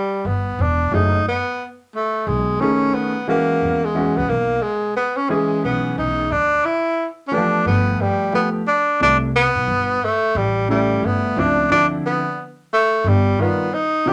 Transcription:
Already playing: tenor saxophone G3
0.25 upright bass G1, tenor saxophone B3
0.59 upright bass E1, tenor saxophone D4
0.91 upright bass F#1, grand piano F#3 A3 E4 G#4, tenor saxophone D#4
1.28 tenor saxophone B3
1.95 tenor saxophone A3
2.27 upright bass B1, tenor saxophone G#3
2.61 grand piano D#3 A3 C#4 G#4, tenor saxophone C#4
2.94 tenor saxophone B3
3.28 grand piano E3 G#3 C#4 F#4, tenor saxophone A#3
3.62 upright bass E2
3.85 tenor saxophone G#3
3.94 grand piano E3 G#3 C#4 F#4
4.17 upright bass C#2, tenor saxophone B3
4.29 upright bass B1, tenor saxophone A#3
4.62 tenor saxophone G#3
4.96 tenor saxophone B3
5.17 tenor saxophone C#4
5.29 grand piano E3 G#3 C#4 G#4, tenor saxophone G#3
5.64 upright bass B1, tenor saxophone B3
5.98 upright bass B1, tenor saxophone D#4
6.31 upright bass D2, tenor saxophone D4
6.65 tenor saxophone E4
7.28 grand piano E3 A3, tenor saxophone C#4
7.32 grand piano B3 G4, tenor saxophone D4
7.37 grand piano F3
7.66 upright bass G1, tenor saxophone B3
8.01 tenor saxophone G3
8.33 grand piano F3 A3 B3 G4, tenor saxophone B3
8.68 tenor saxophone D4
9.00 upright bass C2, grand piano C3 G3 A3 E4, tenor saxophone D4
9.36 tenor saxophone B3
9.55 upright bass B1
9.68 upright bass G1
10.05 tenor saxophone A3
10.35 upright bass A1, tenor saxophone G3
10.69 grand piano C#3 G3 A3 E4, tenor saxophone G3
11.03 upright bass G1, tenor saxophone B3
11.36 upright bass C#2, grand piano F3 C4 D4 E4, tenor saxophone D4
11.70 upright bass D2, grand piano D3 F3 C4 E4, tenor saxophone D4
12.06 tenor saxophone B3
12.74 tenor saxophone A3
13.04 upright bass G1, tenor saxophone G3
13.39 grand piano D#3 G3 B3 F4, tenor saxophone B3
13.74 tenor saxophone D#4
14.06 grand piano C3 E3 B3 D4, tenor saxophone G4

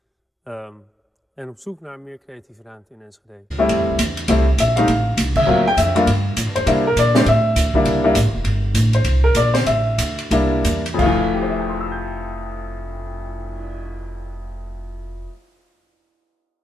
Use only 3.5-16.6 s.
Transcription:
Already playing: upright bass C#2
3.58 upright piano G3 A3 C4 E4
3.69 upright bass F2, kick, ride
3.79 upright bass E2
3.89 upright bass C2
3.99 upright bass E2, kick, hi-hat pedal, ride
4.17 ride
4.28 upright bass C2, upright piano G3 A3 C4 E4, kick, ride
4.58 upright bass A#1, upright piano E5, kick, hi-hat pedal, ride
4.76 upright piano G3 A3 C4 D#4 F5, ride
4.88 upright bass A1, kick, ride
5.17 upright bass C2, kick, hi-hat pedal, ride
5.35 upright piano E5, kick, crash
5.47 upright bass D2, upright piano F#3 A#3 C4 F4
5.68 upright piano G5
5.77 upright bass F2, upright piano E5, kick, hi-hat pedal, ride
5.95 upright piano G2 A3 A#3 D4 F4, ride
6.07 upright bass G2, kick, ride
6.36 upright bass A2, kick, hi-hat pedal, ride
6.46 upright bass G2
6.56 upright bass F2, upright piano C5, ride
6.66 upright bass C3, upright piano G3 A#3 D4 E4, kick, ride
6.87 upright piano A#4
6.96 upright bass A#2, upright piano D5, kick, hi-hat pedal, ride
7.15 upright piano G3 A3 C4 D4 C5, snare
7.26 upright bass A2, upright piano E5, kick, ride
7.56 upright bass D2, kick, hi-hat pedal, ride
7.74 upright piano G3 A#3 D4 E4, muted upright bass stroke, kick
7.85 upright bass C2, kick, ride
8.04 upright piano G3 A#3 D4 E4
8.15 upright bass A1, kick, hi-hat pedal, ride
8.24 upright bass G1
8.34 upright bass E1
8.44 upright bass G1, kick, ride
8.74 upright bass A1, kick, hi-hat pedal, ride
8.93 upright piano C5, ride
9.04 upright bass C2, kick, ride
9.24 upright piano A#4
9.35 upright bass A#1, upright piano D5, kick, hi-hat pedal, ride
9.54 upright piano C5, snare, ride
9.66 upright bass A1, upright piano E5, kick, ride
9.98 upright bass D2, kick, hi-hat pedal, ride
10.18 ride
10.30 upright bass C2, upright piano G3 A#3 D4 E4, kick, ride
10.64 upright bass E2, kick, hi-hat pedal, ride
10.86 ride
10.94 upright piano F2 F3
10.99 upright bass F1, upright piano A3 F5, kick, crash
11.06 upright piano E3
11.21 cymbal swell
11.34 upright piano G4
11.43 upright piano C5
11.50 upright piano E5
11.60 upright piano G5
11.70 upright piano C6
11.81 upright piano E6
11.92 upright piano G6

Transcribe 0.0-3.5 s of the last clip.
Ehm, en op zoek naar meer creatieve ruimte in Enschede.